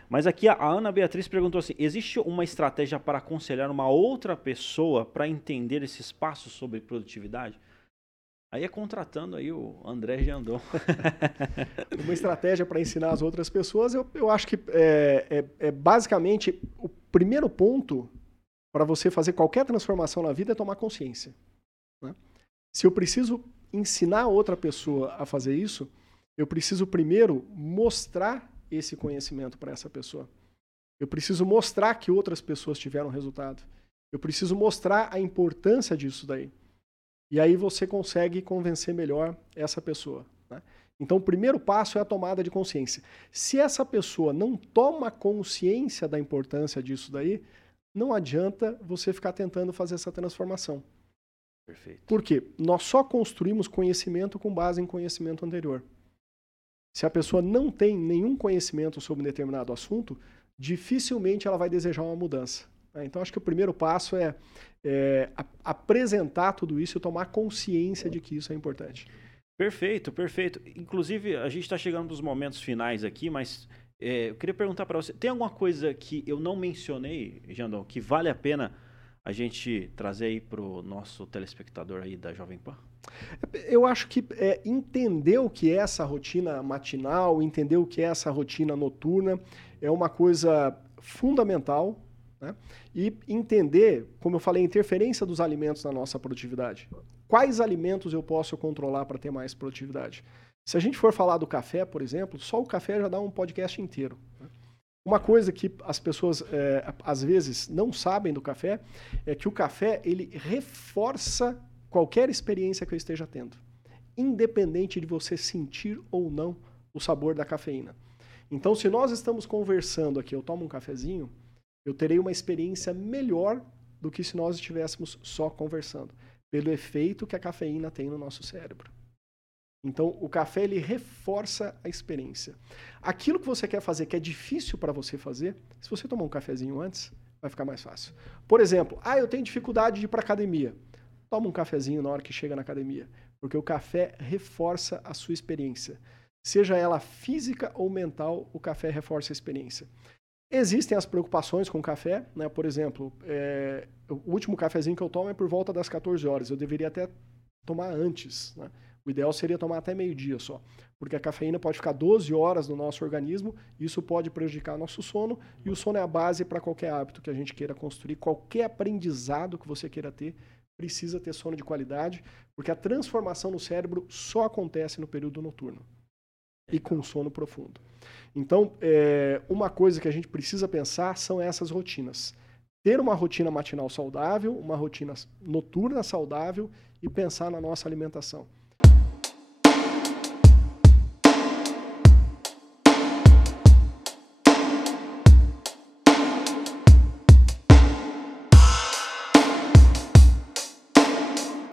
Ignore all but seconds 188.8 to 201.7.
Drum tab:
CC |----------------|----------------|----------------|x---------------|
HH |x-x-x-xxx-x-x-x-|x-x-x-xxx-x-x-x-|x-x-x-xxx-xx----|o-o-o-ooo-o-o-o-|
SD |----o-------o---|----o-------o---|----o-------o---|----o-------o---|
BD |o-------o-o-----|o-----o-o-------|o-------o-o-o---|o-----o-o-------|